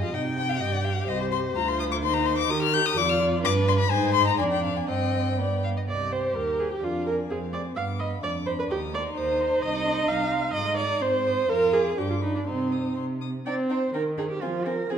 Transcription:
Already playing: D#5
0.02 F2 F4 F5
0.14 C3 D#4 D#5 G5
0.38 G5
0.50 F5
0.60 G2 G4 D#5
0.73 D5
0.85 F5
1.08 C2 C5 D#5
1.21 C5
1.32 C6
1.56 D2 F4 A#5
1.69 C6
1.80 D#6
1.92 D6
2.02 D#2 D#4 C5 C6
2.14 A#5
2.26 C6
2.38 D6
2.49 D#3 G4 A#4 D#6
2.63 F6
2.74 G6
2.86 D#6
2.96 F2 F4 D5 D6
3.10 F6
3.43 G2 D4 B4 D6
3.68 C6
3.79 B5
3.91 G#2 D#4 C5 G#5
4.14 C6
4.27 A#5
4.38 F2 D4 D5 G#5
4.52 G5
4.64 F5
4.77 G#5
4.88 G2 C4 D#5 G5
5.38 B3 D5
5.64 F5
5.77 D#5
5.88 C2 G4 D5 D#5
6.12 C5 G5
6.35 D#2 A#4 A#5
6.59 G#4 G5
6.72 G4
6.82 F2 D4 F4 F5
7.07 A#4 G#5
7.30 F2 C4 G#4 F5
7.53 D5 G#5
7.76 G2 B3 F5 D6
7.99 D#5 B5
8.22 F2 D4 D5 D6
8.46 C5 B5
8.59 B4
8.70 D#2 D#4 G4 D#6
8.94 D5 C6
9.16 D#2 C5 D#6
9.40 C6
9.62 C2 D#5 D#6
9.86 C6
10.08 C2 F5 D#6
10.32 C6
10.54 G#2 D#5 C6
10.78 D5 D#6
11.01 G#2 C4 C5 C6
11.27 D#6
11.49 F2 F4 A#4 F6
11.73 G#4 D6
11.97 G2 D4 G4 D6
12.10 F4
12.22 D#4 B5
12.36 D4
12.47 C3 C4 D#4 C6
12.72 D#6
12.97 C3 C6
13.21 D#6
13.46 C4 D#4 D5 G5
13.70 D#4 C5 G5
13.94 D#3 D#4 A#4 G5
14.18 D#4 G#4 G5
14.30 G4
14.42 F3 C4 F4 G#5
14.66 C4 A#4 G#5
14.90 F3 C4 G#4 G#5

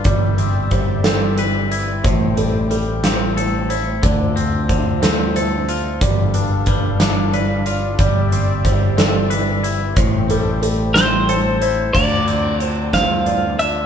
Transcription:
Already playing: G3
0.04 G1 G3 G4 D5 E5, kick, closed hi-hat
0.38 C4, closed hi-hat
0.71 G3 C5, kick, closed hi-hat
1.04 C4 A4, snare, closed hi-hat
1.38 B4, closed hi-hat
1.71 E4, closed hi-hat
2.03 A1 A2 A3 E4 C5 G5, kick, closed hi-hat
2.37 G3 A4, closed hi-hat
2.71 G3 A4, closed hi-hat
3.03 C4, snare, closed hi-hat
3.37 A4 C5, closed hi-hat
3.70 E4 C5, closed hi-hat
4.02 D2 D3 D4 F4 D5 E5, kick, closed hi-hat
4.36 C4, closed hi-hat
4.69 D3 C5, kick, closed hi-hat
5.02 C4 A4, snare, closed hi-hat
5.36 A4 C5, closed hi-hat
5.69 F4, closed hi-hat
6.01 G1 G3 D4 A4 D5 F5, kick, closed hi-hat
6.34 D4 B4, closed hi-hat
6.66 G3 B4, kick, closed hi-hat
7.00 D4, snare, closed hi-hat
7.32 B4 D5, closed hi-hat
7.66 F4 D5, closed hi-hat
7.99 G1 G3 G4 D5 E5, kick, closed hi-hat
8.32 C4, closed hi-hat
8.65 G3 C5, kick, closed hi-hat
8.97 C4 A4, snare, closed hi-hat
9.30 B4, closed hi-hat
9.63 E4, closed hi-hat
9.96 A1 A2 A3 A4 C5 G5, kick, closed hi-hat
10.30 G3 A4, closed hi-hat
10.62 G3 A4, closed hi-hat
10.94 C4 C5, snare, closed hi-hat
11.29 A4 C5, closed hi-hat
11.61 E4 C5, closed hi-hat
11.93 D2 D3 D4 F4 C5 D5 F5, kick, crash
12.28 C4, closed hi-hat
12.60 D3 C5, closed hi-hat
12.65 C5
12.93 C4 C5 F5, kick, snare, closed hi-hat
13.26 F4 D5, closed hi-hat
13.59 D3 D5 E5, closed hi-hat

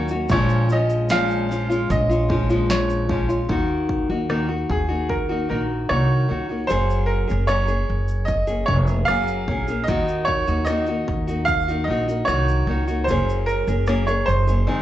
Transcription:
Already playing: D#2 C#3 D#3 F#3 A#3 C#4 D#4
0.09 C#4 F#4, shaker
0.14 A#3
0.29 A#1 A#2 F3 G#3 C#4 F4 C#5, kick, shaker
0.49 shaker
0.70 F3 G#3 C#4 F4 D#5, shaker
0.90 shaker
1.09 A#2 F3 G#3 C#4 F4 F5, snare, shaker
1.31 shaker
1.49 F3 G#3 C#4 F4, shaker
1.70 G#3 C#4 F4, shaker
1.90 A#1 D#5, kick, shaker
2.10 G#3 C#4 F4, shaker
2.29 F3 G#3 C#4 F4, kick
2.50 A#2 F3 G#3 C#4 F4, shaker
2.70 C#5, snare, shaker
2.90 shaker
3.09 F3 G#3 C#4 F4, kick
3.29 G#3 C#4 F4, shaker
3.49 D#2 D#3 A#3 D#4 F#4, kick
3.89 kick
4.10 D#2 A#3 D#4 F#4
4.29 D#3 A#3 D#4 F#4, cross-stick
4.49 A#3 D#4 F#4
4.70 D#2 G#4, kick
4.89 A#3 D#4 F#4
5.09 A#4, kick
5.29 A#3 D#4 F#4
5.49 A#1 D#3 A#3 D#4 F#4 A#4
5.89 C2 D#3 A#3 D#4 F#4 C#5, cross-stick
6.28 C#2 D#3 A#3 D#4 F#4
6.49 A#3 D#4 F#4
6.67 F#1 F#3 A#3 C#4 G#4 C5, shaker
6.90 shaker
7.06 A#4
7.28 F#1 A#3 C#4 G#4, shaker
7.47 F#3 A#3 C#4 G#4 C#5, cross-stick, shaker
7.68 A#3 C#4 G#4, shaker
7.89 F#1
8.08 shaker
8.25 D#5, kick, shaker
8.47 A#3 C#4 G#4, shaker
8.66 F1 F#3 A#3 C#5, kick
8.70 C#4 G#4
8.87 A#3 C#4 G#4, shaker
9.05 F#1 F#3 A#3 F5, cross-stick, shaker
9.09 C#4 G#4
9.28 shaker
9.48 A#1 F#3 A#3 C#4 G#4, kick
9.68 A#3 C#4 G#4, shaker
9.84 D#5, shaker
9.88 D#2 D#3 A#3 D#4 F#4, kick
10.08 shaker
10.25 C#5, kick
10.47 D#2 A#3 D#4 F#4, shaker
10.65 D#3 D#5, cross-stick, shaker
10.69 A#3 D#4 F#4
10.87 A#3 D#4 F#4, shaker
11.08 D#2, kick
11.27 A#3 D#4 F#4, shaker
11.45 F5, kick, shaker
11.68 A#3 D#4 F#4, shaker
11.84 A#1 D#3 D#5
11.89 A#3 D#4 F#4
12.08 A#3 D#4 F#4, shaker
12.25 C2 D#3 A#3 D#4 C#5, cross-stick, shaker
12.29 F#4
12.49 shaker
12.67 C#2 D#3 A#3 D#4 F#4
12.87 A#3 D#4 F#4, shaker
13.04 F#1 C5
13.08 F#3 A#3 C#4 G#4, shaker
13.29 shaker
13.46 A#4, shaker
13.67 F#1 A#3 C#4 G#4, shaker
13.87 F#3 A#3 C#4 G#4, cross-stick, shaker
14.07 A#3 C#4 G#4 C#5, shaker
14.26 F#1 C5, shaker
14.47 A#3 C#4 G#4, shaker
14.67 G#2 D#3 G#3 C4 D#4 G#4

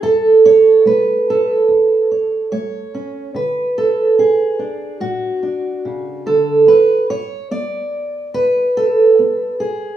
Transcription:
0.02 E2 A4
0.46 C#5
0.85 A3 B4
1.30 A4
1.68 E2
2.11 C#5
2.52 A3 C#5
2.95 C#4
3.35 D3 B4
3.78 A4
4.19 D4 G#4
4.59 D4
5.00 A2 F#4
5.43 D4
5.85 C#3
6.26 D3 A4
6.67 E2 B4
7.10 C#5
7.51 B3 D5
8.34 E2 B4
8.77 A4
9.19 B3
9.60 G#4

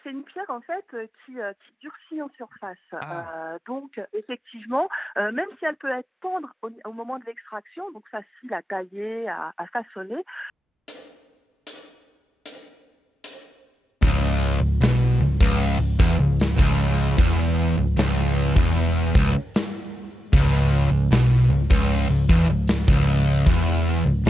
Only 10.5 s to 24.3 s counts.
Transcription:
10.88 closed hi-hat
11.67 closed hi-hat
12.46 closed hi-hat
13.24 closed hi-hat
14.02 C#1 C#2, kick, open hi-hat
14.61 C#1 C#2
14.81 B1 B2, snare, open hi-hat
15.19 C#1 C#2
15.40 C#1 C#2, kick
15.61 open hi-hat
15.79 C#1 C#2
15.99 E1 E2, kick
16.19 C#1 C#2
16.40 snare, open hi-hat
16.57 C#1 C#2, kick
17.18 E1 E2, kick, open hi-hat
17.77 C#1 C#2
17.96 C#1 C#2, snare, open hi-hat
18.56 E1 E2, kick
18.76 open hi-hat
19.15 C#1 C#2, kick
19.54 snare, open hi-hat
20.33 C#1 C#2, kick, open hi-hat
20.91 C#1 C#2
21.11 B1 B2, snare, open hi-hat
21.49 C#1 C#2
21.70 C#1 C#2, kick
21.91 open hi-hat
22.08 C#1 C#2
22.29 E1 E2, kick
22.48 C#1 C#2
22.68 snare, open hi-hat
22.88 C#1 C#2, kick
23.47 E1 E2, kick, open hi-hat
24.05 C#1 C#2
24.24 C#1, open hi-hat

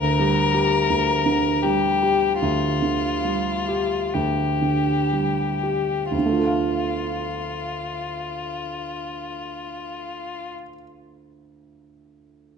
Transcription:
Already playing: D2 D3 A#4
0.19 G3
0.54 G4
0.90 D2
1.26 D3
1.62 G3 G4
2.03 G4
2.41 D2 F4
2.82 D3
3.25 G3
3.68 G4
4.14 D2 G4
4.62 D3
5.13 G3
5.63 G4
6.12 D2 F4
6.18 D3
6.26 A3
6.32 F4
6.39 A4
6.46 F5

